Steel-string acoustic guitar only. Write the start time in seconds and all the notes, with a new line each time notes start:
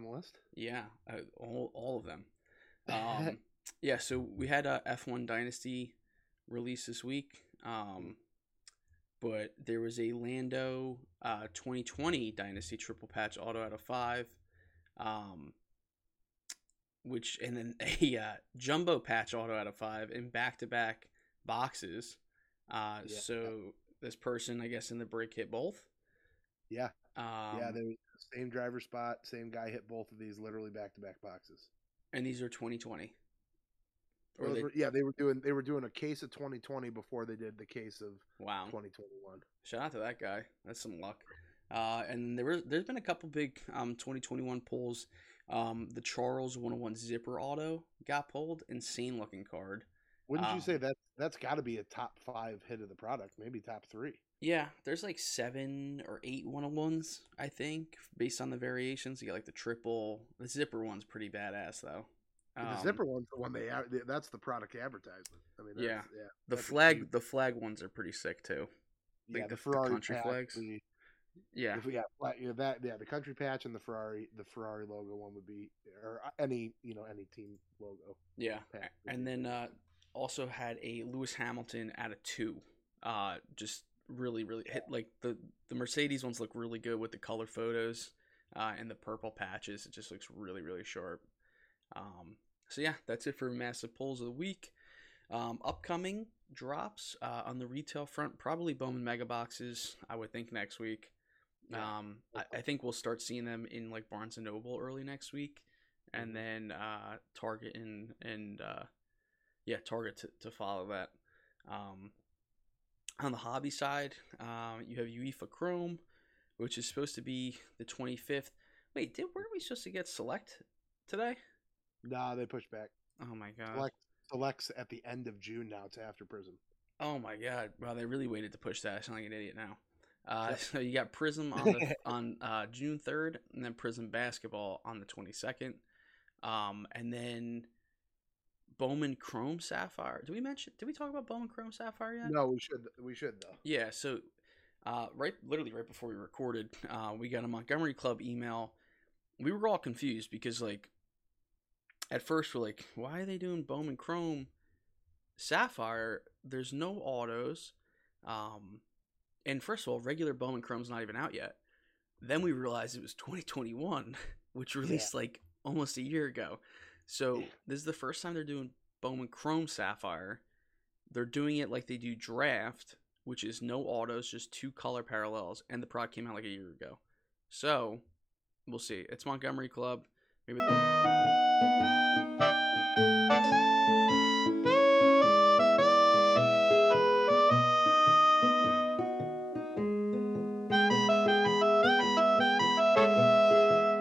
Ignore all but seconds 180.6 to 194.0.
180.68 B2 D#3 B3 D#4
181.04 D#4
181.24 D#3
181.61 B3
181.80 F#2 D#4
182.16 D#4
182.39 D#3
182.76 D#4
182.97 A2 A3
183.31 B3
183.44 C#4
183.51 E3
183.87 A3
184.09 E2 C#4
184.46 E4
184.65 E3
185.01 C#4
185.23 E2 G#3
185.58 B3
185.78 E3
186.14 G#3
186.35 B2 B3
186.70 G#4
186.94 E3
187.30 B3
187.50 B2 B3
187.86 D#4
188.07 D#3
188.42 B3
188.64 F#2 D#4
188.98 F#4
189.19 D#3
189.55 D#4
189.76 E2 G#3
190.13 B3
190.35 E3
190.70 G#3
190.90 B2 B3
191.26 G#4
191.46 E3
191.84 B3
192.02 E2 G#3
192.38 B3
192.60 E3
192.97 G#3
193.16 B2 B3
193.51 G#4
193.70 E3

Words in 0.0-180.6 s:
the list. Yeah, all all of them. Um, yeah, so we had a F1 Dynasty release this week. Um, but there was a Lando uh, 2020 Dynasty triple patch auto out of five, um, which and then a uh, jumbo patch auto out of five in back to back boxes. Uh, yeah. So this person, I guess, in the break hit both. Yeah. Um, yeah, they same driver spot, same guy hit both of these literally back to back boxes. And these are 2020. Or they... were, yeah, they were doing they were doing a case of 2020 before they did the case of wow 2021. Shout out to that guy. That's some luck. Uh, and there was there's been a couple big um 2021 pulls. Um, the Charles 101 zipper auto got pulled. Insane looking card. Wouldn't um, you say that that's got to be a top five hit of the product, maybe top three? Yeah, there's like seven or eight 101s, I think, based on the variations. You get like the triple. The zipper one's pretty badass though. Um, the zipper one's the one they that's the product advertisement. I mean, yeah, yeah. The flag, the flag ones are pretty sick too. Like yeah, the, the Ferrari the country patch, flags. The, yeah, if we got you know, that, yeah, the country patch and the Ferrari, the Ferrari logo one would be, or uh, any you know any team logo. Yeah, and then uh, also had a Lewis Hamilton at a two. Uh, just really, really hit like the the Mercedes ones look really good with the color photos uh, and the purple patches. It just looks really, really sharp. Um, so yeah, that's it for massive pulls of the week. Um, upcoming drops uh, on the retail front, probably Bowman mega boxes. I would think next week. Yeah. Um, I, I, think we'll start seeing them in like Barnes and Noble early next week, and mm-hmm. then uh, Target and and uh, yeah, Target to, to follow that. Um, on the hobby side, um, you have UEFA Chrome, which is supposed to be the 25th. Wait, did were we supposed to get Select today? Nah, they pushed back. Oh my god. Select, selects at the end of June now. It's after Prizm. Oh my god. Well, they really waited to push that. I sound like an idiot now. Uh, yep. So you got Prizm on the, on uh, June third, and then Prizm basketball on the twenty second, um, and then Bowman Chrome Sapphire. Did we mention? Did we talk about Bowman Chrome Sapphire yet? No, we should. We should though. Yeah. So, uh, right, literally right before we recorded, uh, we got a Montgomery Club email. We were all confused because like at first we're like, why are they doing Bowman Chrome Sapphire? There's no autos. Um, and first of all, regular Bowman Chrome's not even out yet. Then we realized it was 2021, which released yeah. like almost a year ago. So this is the first time they're doing Bowman Chrome Sapphire. They're doing it like they do Draft, which is no autos, just two color parallels, and the product came out like a year ago. So we'll see. It's Montgomery Club. Maybe